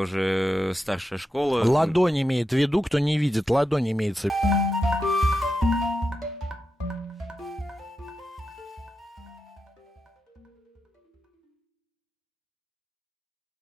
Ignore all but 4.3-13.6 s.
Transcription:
Already playing: E5 G5
4.43 G3, calabash thump
4.52 calabash click
4.72 A#5, calabash click
4.82 F5 A#5, calabash thump
4.92 calabash click
5.02 G4 D6
5.23 calabash thump
5.32 calabash click
5.42 D5 C6
5.61 A#3 A#5, calabash thump
5.72 calabash click
5.82 F5
6.02 calabash thump
6.12 calabash click
6.22 D5
6.41 A5, calabash thump
6.51 calabash click
6.80 F3, calabash thump
6.90 calabash click
7.10 calabash click
7.20 E5, calabash thump
7.30 calabash click
7.39 F4 G5
7.58 F5, calabash thump
7.69 calabash click
7.79 C5 A5
7.98 F4 A5, calabash thump
8.08 calabash click
8.18 C5 C6
8.38 A5, calabash thump
8.48 calabash click
8.58 A4
8.77 E5, calabash thump
8.88 calabash click
8.99 A#5
9.17 G3 G5, calabash thump
9.26 F5, calabash click
9.37 E5 A5
9.47 F5
9.56 E5 G5, calabash thump, calabash click
9.66 D5, calabash click
9.76 G4 C5 G5, calabash click
9.86 D5
9.96 E5, calabash thump
10.06 D5, calabash click
10.16 C5, calabash click
10.26 A#4, calabash click
10.35 A#3 C5, calabash thump, calabash click
10.45 A#4, calabash click
10.55 A4
10.65 A#4
10.75 A4, calabash thump, calabash click
10.85 G4, calabash click
10.94 F4 D5, calabash click
11.05 E4
11.14 G4, calabash thump
11.24 F4, calabash click
11.33 E4
11.43 D4

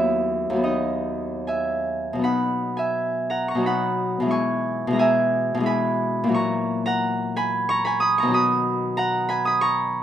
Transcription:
Already playing: D#2 F#3 B3 E4 F#4 E5 F#5
0.50 D#2 F#3
0.56 B3
0.64 D#4 D#5
1.47 E5 G#5
2.13 B2 F#3
2.19 B3 D#4
2.24 F#5 B5
2.77 E5 G#5
3.30 F#5 A#5
3.48 A#5 C#6
3.55 B2 F#3
3.60 B3 D#4
3.66 F#5 B5
4.20 B2 E3
4.26 G#3 E4
4.31 G#5 C#6
4.87 B2 E3
4.92 G#3 E4 A#5
4.99 E5 G#5
5.54 B2 E3
5.60 G#3 E4
5.66 G#5 B5
6.24 A#2 E3
6.29 F#3 F#4
6.34 A#5 C#6
6.86 F#5 A#5
7.36 G#5 B5
7.69 A#5 C#6
7.85 G#5 B5
8.00 B5 D#6
8.18 A#5 C#6
8.23 B2 D#3
8.28 F#3 F#4
8.34 B5 D#6
8.97 F#5 A#5
9.29 G#5 B5
9.45 B5 D#6
9.61 A#5 C#6

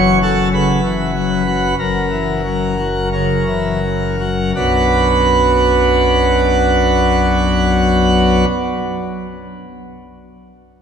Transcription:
Already playing: F#1 F#2 F#3 C#5
0.23 F#4 A4
0.53 C#3 B4
0.83 E3
1.15 F#3
1.47 F#4
1.78 F#1 F#2 A#4
2.11 E3
2.44 F#3
2.78 F#4
3.13 C#3 A#4
3.47 E3
3.83 F#3
4.20 F#4
4.55 B1 F#2 F#3 B3 D4 F#4 B4

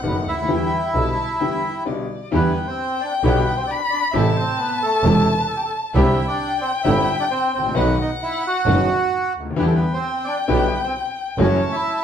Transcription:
Already playing: F#5
0.03 F#1 F#2 D#3 A3 B3 F#4
0.07 B3 B4
0.27 D2 E4 E5
0.33 C#2
0.38 D2
0.42 D#2
0.48 E2 D3 E3 G3 B3 E4 G5
0.94 B1 B2 D3 G3 B3 E4 A5
1.40 E2 D3 E3 G3 B3 E4 G5
1.85 B1 B2 D3 G3 B3 E4 D5
2.32 E2 D3 E3 G3 B3 D4 E4 G4 B4 G5
2.36 B3
2.67 C4 C5
3.01 D4 D5
3.23 B1 B2 D3 G3 B3 D4 E4 G4 B4
3.57 C5
3.61 C4
3.67 D5 B5
3.71 D4
3.90 D4 D5
4.12 A1 A2 C3 E3 A3 C4 E4 A4 E5 A5
4.16 E4
4.36 C4 C5
4.57 B3 B4
4.82 A3 A4
5.03 E1 E2 C3 E3 A3 C4 E4 A4
5.37 B4
5.47 A4
5.56 G4
5.65 A4
5.94 C2 C3 D3 G3 C4 D4 E4 G4 E5 G5
6.28 D4 D5
6.61 C4 C5
6.83 G1 G2 D3 G3 C4 D4 E4 G4 E5
7.20 D4 D5
7.31 C4 C5
7.54 A1 C4 C5
7.58 G#1
7.64 A1
7.68 A#1
7.74 B1 B2 D#3 F#3 B3 D#4 F#4 B4 F#5
8.01 D#4 D#5
8.23 E4 E5
8.47 F#4 F#5
8.66 F#1 F#2 D#3 F#3 B3 D#4 F#4
9.35 D2
9.40 C#2
9.45 D2
9.51 D#2
9.56 E2 D3 E3 G3 B3 D4 E4 G4 B4 G5
9.61 B3
9.67 A4
9.75 B3 B4
9.93 C4 C5
10.24 D4 D5
10.48 B1 B2 D3 G3 B3 D4 E4 G4 B4
10.83 C4 C5
11.38 F#1 F#2 E3 F#3 A3 C#4 E4 F#4 C#5 A5
11.42 C#4
11.72 E4 E5

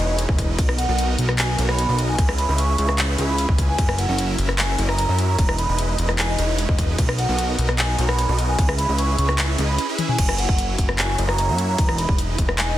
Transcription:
0.00 E1 G#3 D#4 E4 B4 C#5
0.19 closed hi-hat
0.29 E1 E4 B4, kick
0.39 kick, closed hi-hat
0.58 B1 B3 D#4 F#4 D#5, kick, closed hi-hat, crash
0.69 cross-stick
0.78 F#5, closed hi-hat
0.89 B1 B3 D#4 F#4 A#4 D#5 F#5
0.99 closed hi-hat
1.18 B1 B3 D#4 F#4 A#4 D#5, closed hi-hat
1.29 cross-stick
1.38 G#5, clap, closed hi-hat, crash
1.58 B1 B3 D#4 F#4 A#4 C#5, closed hi-hat
1.69 B5, cross-stick
1.78 B5, closed hi-hat
1.89 B1 B3 D#4 F#4 A#4 D#5
1.99 closed hi-hat
2.09 G#5
2.18 C#2 C#4 B4, kick, closed hi-hat, crash
2.29 cross-stick
2.38 B5, closed hi-hat
2.49 C#2 C#4 E4 G#4 B4 E5
2.58 C#6, closed hi-hat
2.78 C#2 C#4 E4 G#4 B4 E5 C#6, closed hi-hat
2.89 cross-stick
2.98 clap, closed hi-hat, crash
3.18 C#2 C#4 E4 G#4 B4 E5, closed hi-hat
3.29 B5
3.38 closed hi-hat
3.49 C#2 C#4 E4 G#4 G#5, kick
3.58 kick, closed hi-hat
3.69 G#5
3.78 F#1 F#3 C#4 E4 A#4 E5 G#5, kick, closed hi-hat, crash
3.89 cross-stick
3.98 F#5, closed hi-hat
4.09 F#1 F#3 C#4 E4 A#4 E5 F#5
4.18 closed hi-hat
4.38 F#1 F#3 C#4 E4 A#4 E5, closed hi-hat
4.49 cross-stick
4.59 G#5, clap, closed hi-hat, crash
4.78 F#1 F#3 C#4 E4 A#4 D#5, closed hi-hat
4.89 A#5, cross-stick
4.98 A#5, closed hi-hat
5.09 F#2 F#3 C#4 E4 A#4 E5
5.19 closed hi-hat
5.29 A#5
5.38 E1 G#3 D#4 E4 B4 D#5 A#5, kick, closed hi-hat, crash
5.49 cross-stick
5.58 B5, closed hi-hat
5.69 E1 G#3 D#4 E4 B4 D#5
5.79 closed hi-hat
5.98 E1 G#3 D#4 E4 B4 D#5, closed hi-hat
6.09 cross-stick
6.19 G#5, clap, closed hi-hat, crash
6.29 D#5
6.39 E1 G#3 D#4 E4 B4 C#5 D#5, closed hi-hat
6.59 closed hi-hat
6.69 E1 G#3 D#4 E4 B4 D#5, kick
6.79 kick, closed hi-hat
6.98 B1 B3 D#4 F#4 A#4 D#5, kick, closed hi-hat, crash
7.09 cross-stick
7.18 F#5, closed hi-hat
7.29 B1 B3 D#4 F#4 A#4 D#5 F#5
7.39 closed hi-hat
7.58 B1 B3 D#4 F#4 A#4 D#5, closed hi-hat
7.69 cross-stick
7.78 G#5, clap, closed hi-hat, crash
7.98 B1 B3 D#4 F#4 A#4 C#5, closed hi-hat
8.09 B5, cross-stick
8.18 B5, closed hi-hat
8.29 B1 B3 D#4 F#4 A#4 D#5
8.39 closed hi-hat
8.49 G#5
8.58 C#2 E4 E5, kick, closed hi-hat, crash
8.69 cross-stick
8.79 B5, closed hi-hat
8.89 C#2 C#4 E4 G#4 B4 E5
8.98 C#6, closed hi-hat
9.18 C#2 C#4 E4 G#4 B4 E5 C#6, closed hi-hat
9.29 cross-stick
9.38 clap, closed hi-hat, crash
9.58 C#2 C#4 E4 G#4 B4 D#5, closed hi-hat
9.69 B5
9.78 closed hi-hat
9.89 C#4 E4 G#4 B4 E5
9.99 closed hi-hat, high tom
10.09 G#5, mid tom
10.18 F#1 A#3 F#4 C#5, kick, closed hi-hat, crash
10.29 cross-stick
10.38 F#5, closed hi-hat
10.49 F#1 A#3 E4 F#4 C#5 E5, kick
10.59 closed hi-hat
10.78 F#1 A#3 E4 F#4, kick, closed hi-hat
10.89 cross-stick
10.98 G#5, clap, closed hi-hat
11.18 F#1 A#3 E4 F#4 C#5 D#5, closed hi-hat
11.29 A#5, cross-stick
11.38 A#5, closed hi-hat
11.49 F#2 A#3 E4 F#4 C#5 E5
11.58 closed hi-hat
11.69 A#5
11.78 E1 G#3 D#4 E4 B4 D#5, kick, closed hi-hat, crash
11.89 cross-stick
11.98 B5, closed hi-hat
12.09 E1 G#3, kick
12.18 closed hi-hat
12.38 E1, kick, closed hi-hat
12.49 cross-stick
12.58 G#5, clap, closed hi-hat
12.69 D#5

